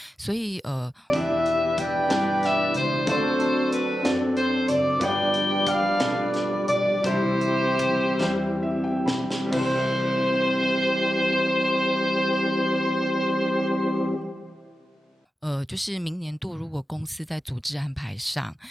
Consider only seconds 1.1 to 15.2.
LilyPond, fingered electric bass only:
\new Staff \with { instrumentName = "Fingered electric bass" } { \clef bass \time 6/8 \key c \major \tempo 4. = 55 e,4. g,4 des,8 | d,4. fis,4 fis,,8 | g,,4. b,,4 b,,8 | c,4. e,4 b,,8 |
c,2.~ | c,2. | }